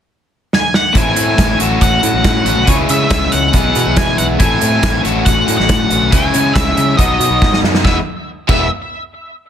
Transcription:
0.53 lead electric guitar G#5, snare
0.74 lead electric guitar F#5, snare
0.95 picked electric bass A1, overdriven electric guitar A2 E3 A3 C4 E4 A4, lead electric guitar G#5, kick, closed hi-hat
1.16 picked electric bass A2, closed hi-hat
1.38 picked electric bass A1, kick, snare, closed hi-hat
1.58 picked electric bass A1, overdriven electric guitar A2 F#3 A3 C#4 F#4 A4, closed hi-hat
1.81 picked electric bass A1, lead electric guitar F#5, kick, closed hi-hat
2.03 picked electric bass A2, closed hi-hat
2.14 picked electric bass A1
2.24 picked electric bass A2, kick, snare, closed hi-hat
2.45 picked electric bass A1, overdriven electric guitar A2 F#3 A3 C#4 F#4, closed hi-hat
2.57 picked electric bass B1
2.67 picked electric bass C#2, overdriven electric guitar C#3 E3 G#3 C#4 E4 G#4, lead electric guitar C#5, kick, closed hi-hat
2.89 picked electric bass C#3, lead electric guitar E5, closed hi-hat
3.10 picked electric bass C#2, lead electric guitar E5, kick, snare, closed hi-hat
3.32 picked electric bass C#2, lead electric guitar F#5, closed hi-hat
3.53 picked electric bass B1, overdriven electric guitar B2 E3 G#3 B3 E4 G#4, kick, closed hi-hat
3.75 picked electric bass B2, closed hi-hat
3.86 picked electric bass B1
3.97 picked electric bass B2, lead electric guitar G#5, kick, snare, closed hi-hat
4.18 picked electric bass B1, lead electric guitar F#5, closed hi-hat
4.29 picked electric bass B1
4.39 picked electric bass A1, overdriven electric guitar A2 E3 A3 C4 E4 A4, lead electric guitar G#5, kick, closed hi-hat
4.61 picked electric bass A2, closed hi-hat
4.83 picked electric bass A1, kick, snare, closed hi-hat
5.04 picked electric bass A1, overdriven electric guitar A2 F#3 A3 C#4 F#4 A4, closed hi-hat
5.25 picked electric bass A1, lead electric guitar F#5, kick, closed hi-hat
5.48 picked electric bass A2, closed hi-hat
5.58 picked electric bass A1, lead electric guitar F#5, snare
5.69 picked electric bass A2, kick, snare, closed hi-hat
5.89 picked electric bass A1, overdriven electric guitar A2 F#3 A3 C#4 F#4, closed hi-hat
6.02 picked electric bass B1
6.11 picked electric bass C#2, overdriven electric guitar C#3 E3 G#3 C#4 E4 G#4, lead electric guitar G#5, kick, closed hi-hat
6.34 picked electric bass C#3, closed hi-hat
6.53 picked electric bass C#2, lead electric guitar E5, kick, snare, closed hi-hat
6.77 picked electric bass C#3, closed hi-hat
6.97 picked electric bass B1, overdriven electric guitar B2 F#3 B3 D#4 F#4, lead electric guitar D#5, kick, closed hi-hat
7.20 picked electric bass B2, closed hi-hat
7.30 picked electric bass B1
7.42 picked electric bass G#2, kick, snare
7.53 snare
7.63 picked electric bass F#2, snare
7.75 snare
7.84 picked electric bass E1, overdriven electric guitar E2 B2 E3 G#3 B3 E4, lead electric guitar E5, kick, snare
8.48 picked electric bass E1, overdriven electric guitar E2 B2 E3 G#3 B3 E4, lead electric guitar E5, kick, crash

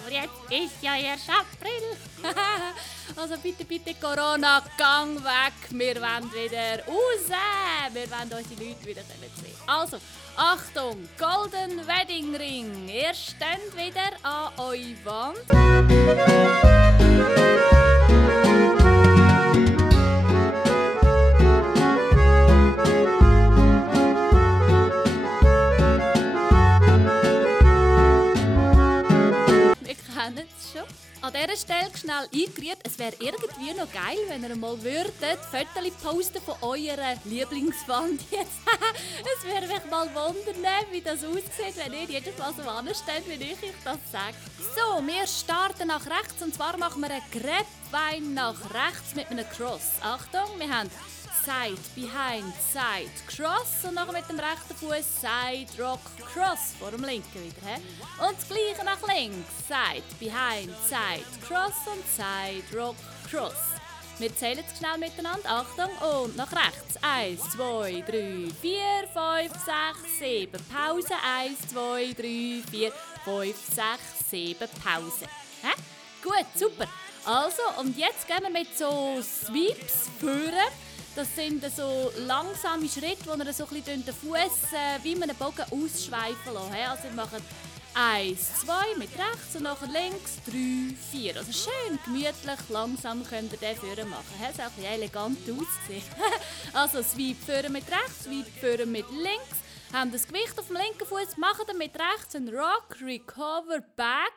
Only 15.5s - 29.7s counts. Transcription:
15.53 upright bass B1, accordion F#4 B4, kick, ride
15.89 steel-string acoustic guitar F#3 B3 C#4 F#4 B4, ride
16.07 accordion B4 D#5
16.17 accordion C#5 F5
16.25 steel-string acoustic guitar F#3 B3 C#4 F#4 B4, accordion C#5 F#5, snare, ride
16.43 accordion C#5 F5
16.63 upright bass G#1, accordion C5 D#5, kick, ride
16.83 ride
16.99 steel-string acoustic guitar G#3 C4 D#4 F#4 G#4, ride
17.18 accordion G#4 C5
17.27 accordion A#4 C#5
17.36 steel-string acoustic guitar G#3 C4 D#4 F#4 G#4, accordion C5 D#5, snare, ride
17.55 accordion A#4 C#5
17.72 upright bass C#2, kick, ride
18.00 accordion G#4 B4
18.08 steel-string acoustic guitar G#3 A#3 C#4 F4 G#4, accordion G#4 B4, ride
18.26 accordion A#4 C#5
18.44 steel-string acoustic guitar G#3 A#3 C#4 F4 G#4, accordion F4 A#4, snare, ride
18.74 accordion F4 G#4
18.79 upright bass F#2, accordion A#4, kick, snare
18.84 accordion F#4
19.04 high tom
19.16 steel-string acoustic guitar F#3 A#3 C#4 F#4 A#4, high tom
19.29 mid tom
19.52 steel-string acoustic guitar F#3 A#3 C#4 F#4 A#4, mid tom
19.66 floor tom
19.75 accordion D#4 F#4, floor tom
19.91 upright bass F#2, accordion C#4 G#4, kick, crash
20.23 accordion G#4 B4
20.28 steel-string acoustic guitar A3 C#4 F#4 G#4, accordion F#4, closed hi-hat
20.33 accordion A4
20.52 accordion A4 C#5
20.65 steel-string acoustic guitar A3 C#4 F#4 G#4, accordion G#4 B4, snare, closed hi-hat
20.95 accordion F#4 A4
21.02 upright bass C#2, accordion A4 C#5, kick, closed hi-hat
21.32 accordion G#4 B4
21.39 steel-string acoustic guitar A3 C#4 F#4 G#4, accordion F#4 A4, closed hi-hat
21.60 accordion F4 G#4
21.75 steel-string acoustic guitar A3 C#4 F#4 G#4, accordion C#4, snare, closed hi-hat
21.80 accordion F#4
21.96 accordion B4 D5
22.11 upright bass C#2, accordion G#4, kick, closed hi-hat
22.15 accordion C#5
22.47 steel-string acoustic guitar G#3 C#4 F4 G#4, accordion G#4 B4, closed hi-hat
22.77 accordion A4 C#5
22.84 steel-string acoustic guitar G#3 C#4 F4 G#4, accordion G#4 C#5, snare, closed hi-hat
23.04 accordion F#4 A4
23.20 upright bass G#1, accordion F4 G#4, kick, closed hi-hat
23.48 accordion F4 G#4
23.55 steel-string acoustic guitar G#3 C#4 F4 G#4, accordion C#4 F4, closed hi-hat
23.86 accordion D4 F#4
23.92 steel-string acoustic guitar G#3 C#4 F4 G#4, accordion C#4 F4, snare, closed hi-hat
24.13 accordion F4 G#4
24.31 upright bass F#2, accordion F#4 A4, kick, closed hi-hat
24.59 accordion G#4 B4
24.68 steel-string acoustic guitar A3 C#4 F#4 A4, accordion F#4 A4, closed hi-hat
24.89 accordion A4 C#5
25.05 steel-string acoustic guitar A3 C#4 F#4 A4, snare, closed hi-hat
25.22 accordion G#4 B4
25.42 upright bass C#2, accordion A4 C#5, kick, closed hi-hat
25.70 accordion B4 D5
25.78 steel-string acoustic guitar A3 C#4 F#4 A4, accordion A4 C#5, closed hi-hat
25.98 accordion C#5 F5
26.14 steel-string acoustic guitar A3 C#4 F#4 A4, snare, closed hi-hat
26.33 accordion F4 G#4
26.51 upright bass F#2, accordion F#4 A4, kick, closed hi-hat
26.81 accordion G#4 B4
26.87 steel-string acoustic guitar A3 C#4 F#4 A4, accordion F#4 A4, closed hi-hat
27.05 accordion A4 C#5
27.22 steel-string acoustic guitar A3 C#4 F#4 A4, snare, closed hi-hat
27.44 accordion G#4 B4
27.60 upright bass C#2, accordion F#4 A4, kick, closed hi-hat
27.97 steel-string acoustic guitar A3 C#4 F#4 A4, closed hi-hat
28.35 upright bass G#2, steel-string acoustic guitar A3 C#4 F#4 A4, snare, closed hi-hat
28.55 upright bass F#2, accordion C#4 F4
28.73 accordion C#4 F#4, kick, closed hi-hat
29.02 accordion F#4 A4
29.09 steel-string acoustic guitar G#3 A3 C#4 F#4 G#4, accordion C#4 G#4, closed hi-hat
29.31 accordion G#4 B4
29.47 steel-string acoustic guitar G#3 A3 C#4 F#4 G#4, accordion F#4 A4, snare, closed hi-hat

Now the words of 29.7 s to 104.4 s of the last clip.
Wir kennen es schon. An dieser Stelle schnell eingerührt, es wäre irgendwie noch geil, wenn ihr mal würdet Fotos posten von eurer Lieblingswand jetzt. es würde mich mal wundern, wie das aussieht, wenn ihr jedes Mal so ansteht, wie ich euch das sage. So, wir starten nach rechts und zwar machen wir einen Gräbwein nach rechts mit einem Cross. Achtung, wir haben Side, Behind, Side, Cross und nachher mit dem rechten Fuß Side, Rock, Cross vor dem linken wieder. He? Und das gleiche nach links. Side, Behind, Side, Cross und Side, Rock, Cross. Wir zählen jetzt schnell miteinander. Achtung und nach rechts. 1, 2, 3, 4, 5, 6, 7. Pause. 1, 2, 3, 4, 5, 6, 7. Pause. He? Gut, super. Also, und jetzt gehen wir mit so Sweeps führen. Das sind so langsame Schritte, wo wir so ein bisschen den Fuß äh, wie einen Bogen ausschweifen lassen. Also wir machen eins, zwei mit rechts und nachher links, drei, vier. Also schön gemütlich, langsam könnt ihr den führen machen. Es ist auch ein elegant aussehen. also Sweep führen mit rechts, Sweep führen mit links haben das Gewicht auf dem linken Fuß, machen dann mit rechts einen Rock, Recover, Back,